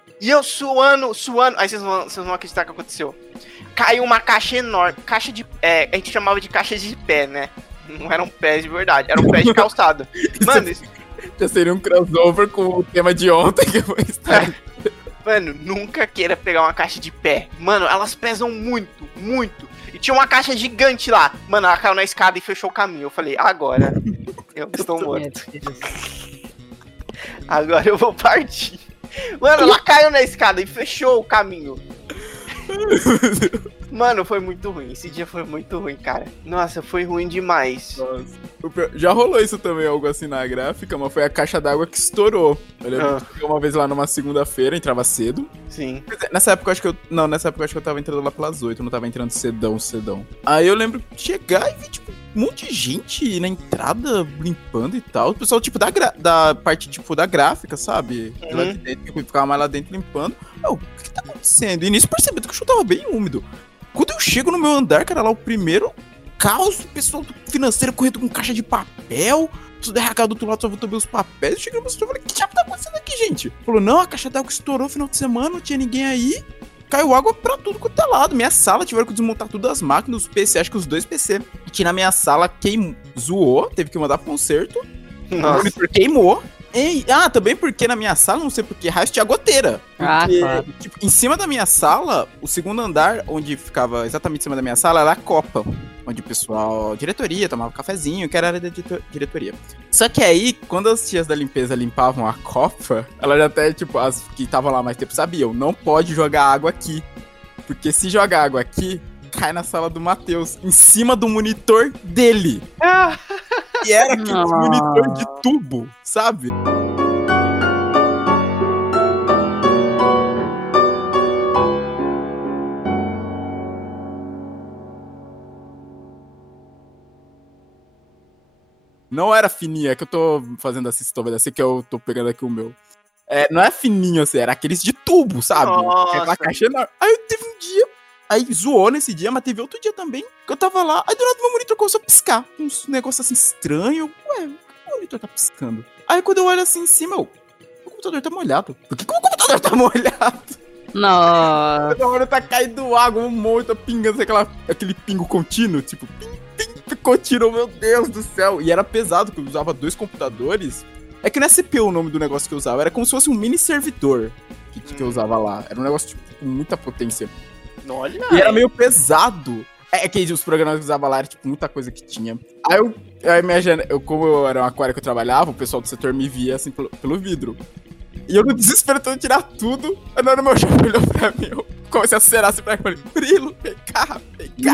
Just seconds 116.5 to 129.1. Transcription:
116.50 116.65 F#1 medium
116.50 116.62 F#2 medium
116.50 116.62 B4 medium
116.50 116.62 G#5 medium
116.50 116.66 B5 medium
116.65 116.95 G#3 medium
116.65 116.95 C#4 soft
116.65 116.95 F4 soft
116.65 116.96 D5 medium
116.65 116.97 D6 loud
116.98 117.27 G#3 medium
116.98 117.27 C#4 medium
116.98 117.27 F4 medium
116.98 117.28 C#5 medium
116.98 117.28 C#6 medium
117.28 117.60 F#1 medium
117.28 117.61 F#2 medium
117.28 117.59 F#5 loud
117.28 117.59 C#6 loud
117.28 117.61 F#6 loud
117.61 117.91 G#3 medium
117.61 117.91 C#4 medium
117.61 117.91 F4 medium
117.61 117.92 F5 medium
117.61 117.94 F6 loud
117.94 118.24 G#3 medium
117.94 118.24 C#4 medium
117.94 118.24 F4 medium
117.94 118.25 D5 medium
117.94 118.27 D6 loud
118.26 118.59 F#1 medium
118.26 118.59 F#2 medium
118.26 118.91 C#5 medium
118.26 118.91 A5 medium
118.26 118.94 C#6 loud
118.60 118.91 F#3 medium
118.60 118.91 A3 medium
118.60 118.91 F#4 medium
118.93 119.26 F#3 medium
118.93 119.25 A3 medium
118.93 119.26 F#4 medium
118.93 119.27 E5 medium
118.93 119.28 E6 loud
119.28 119.63 E1 medium
119.28 119.63 E2 medium
119.28 119.62 D5 medium
119.28 119.63 D6 loud
119.63 119.96 F#3 medium
119.63 119.96 A#3 medium
119.63 119.96 F#4 medium
119.63 119.97 C#5 loud
119.63 119.99 C#6 loud
119.99 120.33 F#3 medium
119.99 120.33 A#3 medium
119.99 120.33 F#4 medium
119.99 120.71 B4 medium
119.99 120.71 F#5 medium
119.99 120.75 B5 loud
120.36 120.74 D1 medium
120.36 120.74 D2 medium
120.74 121.10 F#3 medium
120.74 121.11 B3 medium
120.74 121.11 F#4 medium
120.74 121.12 D5 medium
120.74 121.14 D6 loud
121.13 121.51 F#3 medium
121.13 121.52 B3 medium
121.13 121.52 F#4 medium
121.13 121.53 C#5 medium
121.13 121.55 C#6 loud
121.54 121.97 C#1 medium
121.54 121.97 C#2 medium
121.54 121.96 B4 medium
121.54 121.96 G#5 medium
121.54 121.98 B5 loud
121.98 122.40 G#3 medium
121.98 122.41 C#4 soft
121.98 122.41 F4 medium
122.44 122.83 G#3 soft
122.44 122.84 C#4 soft
122.44 122.84 F4 medium
122.85 126.97 F#1 medium
122.85 126.97 C#2 medium
122.85 126.97 F#3 medium
122.85 126.97 A3 medium
122.85 126.98 C#4 medium
122.85 126.98 F#4 soft
122.85 126.97 F#5 medium

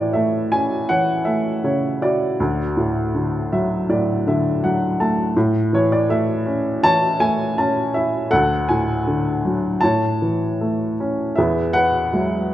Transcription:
0.00 2.35 A2 medium
0.00 0.89 E3 soft
0.00 0.90 C#5 medium
0.00 0.14 D5 medium
0.13 1.25 A3 soft
0.13 0.53 E5 medium
0.52 1.98 C#4 soft
0.52 0.90 G#5 medium
0.89 2.36 E3 soft
0.89 1.63 C#5 medium
0.89 1.28 F#5 medium
1.25 2.36 A3 soft
1.25 1.64 E5 medium
1.64 2.37 C#3 soft
1.64 2.03 C#5 medium
2.02 2.38 E4 soft
2.02 3.48 F#4 soft
2.02 3.47 D5 medium
2.40 5.31 D2 medium
2.77 3.88 A2 soft
3.15 4.26 D3 soft
3.53 4.62 F#3 medium
3.53 3.86 E5 medium
3.89 5.32 A2 soft
3.89 4.23 D5 medium
4.27 5.33 D3 soft
4.27 4.60 E5 medium
4.63 5.34 F#3 medium
4.63 4.97 F#5 medium
5.00 5.35 A3 soft
5.00 5.34 A5 medium
5.37 8.28 A2 medium
5.73 6.81 E3 soft
5.73 5.92 C#5 medium
5.92 6.08 D5 medium
6.09 7.18 A3 soft
6.09 6.85 E5 medium
6.46 7.57 C#4 soft
6.83 8.28 E3 soft
6.83 8.28 C#5 medium
6.83 7.21 A5 loud
7.20 8.28 A3 medium
7.20 7.58 G#5 medium
7.58 8.30 C#4 medium
7.58 7.92 A5 medium
7.94 8.31 E4 soft
7.94 8.32 E5 medium
8.31 9.79 D2 medium
8.31 9.78 A4 medium
8.31 8.66 F#5 medium
8.69 9.80 A2 soft
8.69 9.40 G#5 medium
9.07 9.81 D3 medium
9.45 9.82 F#3 soft
9.81 11.34 A2 medium
9.81 11.34 C#5 medium
9.81 10.94 A5 medium
10.22 11.34 E3 soft
10.61 11.35 A3 soft
11.00 11.37 C#4 soft
11.36 12.54 E2 medium
11.36 12.54 G#4 soft
11.36 11.74 B4 soft
11.36 11.75 E5 medium
11.73 12.54 B4 medium
11.73 12.46 F#5 medium
12.13 12.54 F#3 soft
12.13 12.54 G#3 soft
12.13 12.54 E4 soft

